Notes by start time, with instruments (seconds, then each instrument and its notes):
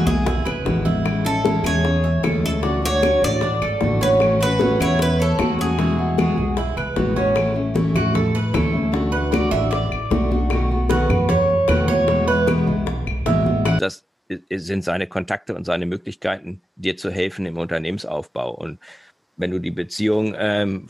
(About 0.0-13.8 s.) Already playing: cuban tres G#4
0.06 upright bass B1, steel-string acoustic guitar G#3 B3 E4, cuban tres G#4, high bongo, high conga
0.26 cuban tres E4, muted steel-string acoustic guitar stroke, high bongo, low conga
0.45 upright bass B1, cuban tres B4, low conga, claves
0.65 upright bass A1, steel-string acoustic guitar B2 E3 G#3 B3 E4, high bongo, low bongo, low conga
0.85 steel-string acoustic guitar G#3 B3 E4, cuban tres E4, high bongo, low conga
1.04 steel-string acoustic guitar E3 G#3 C#4 E4, high bongo, high conga, claves
1.25 steel-string acoustic guitar G#3 C#4 E4, cuban tres A4, high conga
1.44 steel-string acoustic guitar E3 G#3 C#4 E4, high bongo, high conga
1.63 upright bass E2, steel-string acoustic guitar G#3 C#4 E4, cuban tres G#4 C#5, high conga, claves
1.84 muted steel-string acoustic guitar stroke, high bongo, high conga
2.04 cuban tres E5, high conga
2.23 upright bass D2, steel-string acoustic guitar E3 G#3 C#4 E4, cuban tres A4, high bongo, low bongo, high conga, claves
2.43 steel-string acoustic guitar G#3 C#4 E4, cuban tres A4
2.63 steel-string acoustic guitar D3 A3 D4 F#4, cuban tres D4, high bongo, high conga
2.82 steel-string acoustic guitar A3 D4 F#4, cuban tres C#5, high bongo, high conga
3.02 steel-string acoustic guitar D3 A3 D4 F#4, cuban tres F#4, high bongo, high conga, claves
3.22 upright bass A1, steel-string acoustic guitar A3 D4 F#4, cuban tres D5, high bongo
3.41 cuban tres D4, muted steel-string acoustic guitar stroke, high bongo, high conga
3.62 upright bass G#1, cuban tres A4, high conga, claves
3.81 upright bass A1, steel-string acoustic guitar D3 A3 D4 F#4, high bongo, low bongo, high conga
4.01 steel-string acoustic guitar A3 D4 F#4, cuban tres C#4 B4, high bongo, high conga
4.20 steel-string acoustic guitar E3 A3 C#4 F#4, high bongo, high conga, claves
4.40 steel-string acoustic guitar A3 C#4 F#4, cuban tres F#4 B4, high conga
4.59 steel-string acoustic guitar E3 A3 C#4 F#4, high bongo, high conga
4.79 upright bass E2, steel-string acoustic guitar A3 C#4 F#4, cuban tres E4 C#5, high conga, claves
4.99 cuban tres B4, muted steel-string acoustic guitar stroke, high bongo, high conga
5.20 cuban tres A4 C#5, high conga
5.39 upright bass E2, steel-string acoustic guitar E3 A3 C#4 F#4, cuban tres F#4, high bongo, low bongo, high conga, claves
5.58 steel-string acoustic guitar A3 C#4 F#4, cuban tres G#4, high conga
5.78 steel-string acoustic guitar B2 E3 G#3 B3 F#4, cuban tres E4, high bongo, high conga
5.98 steel-string acoustic guitar G#3 B3 F#4, high bongo, high conga
6.18 steel-string acoustic guitar B2 E3 G#3 B3 F#4, cuban tres G#4, high bongo, high conga, claves
6.37 upright bass B1, steel-string acoustic guitar G#3 B3 F#4, high bongo
6.57 cuban tres E4, muted steel-string acoustic guitar stroke, high bongo, high conga
6.77 upright bass B1, cuban tres B4, high conga, claves
6.96 upright bass A1, steel-string acoustic guitar B2 E3 G#3 B3 F#4, high bongo, low bongo, high conga
7.15 steel-string acoustic guitar G#3 B3 F#4, cuban tres C#4, high bongo, high conga
7.35 steel-string acoustic guitar E3 A3 C#4 E4, high bongo, high conga, claves
7.54 steel-string acoustic guitar A3 C#4 E4, high conga
7.74 steel-string acoustic guitar E3 A3 C#4 E4, high bongo, high conga
7.94 upright bass A2, steel-string acoustic guitar A3 C#4 E4, cuban tres F#4, high conga, low conga, claves
8.13 cuban tres A4, muted steel-string acoustic guitar stroke, high bongo, high conga, low conga
8.35 cuban tres B4, high conga
8.53 upright bass D2, steel-string acoustic guitar E3 A3 C#4 E4, cuban tres A4, high bongo, low bongo, high conga, claves
8.72 steel-string acoustic guitar A3 C#4 E4
8.92 steel-string acoustic guitar D3 A3 D4 F#4, high bongo, high conga
9.12 steel-string acoustic guitar A3 D4 F#4, cuban tres B4, high bongo, high conga
9.31 steel-string acoustic guitar D3 A3 D4 F#4, cuban tres D5, high bongo, high conga, claves
9.51 upright bass A1, steel-string acoustic guitar A3 D4 F#4, cuban tres E5, high bongo
9.71 cuban tres D5, muted steel-string acoustic guitar stroke, high bongo, high conga
9.91 upright bass A1, high conga, claves
10.10 upright bass B1, steel-string acoustic guitar D3 A3 D4 F#4, high bongo, low bongo, high conga
10.31 steel-string acoustic guitar A3 D4 F#4, high bongo, high conga
10.50 steel-string acoustic guitar B2 D#3 A3 B3 F#4, high bongo, high conga, claves
10.71 steel-string acoustic guitar A3 B3 F#4, high conga
10.89 steel-string acoustic guitar B2 D#3 A3 B3 F#4, cuban tres B4, high bongo, high conga
11.09 upright bass F#2, steel-string acoustic guitar A3 B3 F#4, high conga, low conga, claves
11.29 cuban tres C#5, muted steel-string acoustic guitar stroke, high bongo, high conga, low conga
11.49 high conga
11.68 upright bass E2, steel-string acoustic guitar B2 D#3 A3 B3 F#4, cuban tres B4, high bongo, low bongo, high conga, claves
11.88 steel-string acoustic guitar A3 B3 F#4, cuban tres C#5, high conga
12.07 steel-string acoustic guitar B2 E3 G#3 B3 E4, high bongo, high conga
12.27 steel-string acoustic guitar G#3 B3 E4, cuban tres B4, high bongo, high conga
12.47 steel-string acoustic guitar B2 E3 G#3 B3 E4, high bongo, high conga, claves
12.66 upright bass B1, steel-string acoustic guitar G#3 B3 E4, high bongo
12.86 muted steel-string acoustic guitar stroke, high bongo, high conga
13.07 upright bass B1, high conga, claves
13.26 upright bass A1, steel-string acoustic guitar B2 E3 G#3 B3 E4, cuban tres E5, high bongo, low bongo, high conga
13.45 steel-string acoustic guitar G#3 B3 E4, high bongo, high conga
13.65 steel-string acoustic guitar E3 G#3 C#4 E4, cuban tres F#5, high bongo, high conga, claves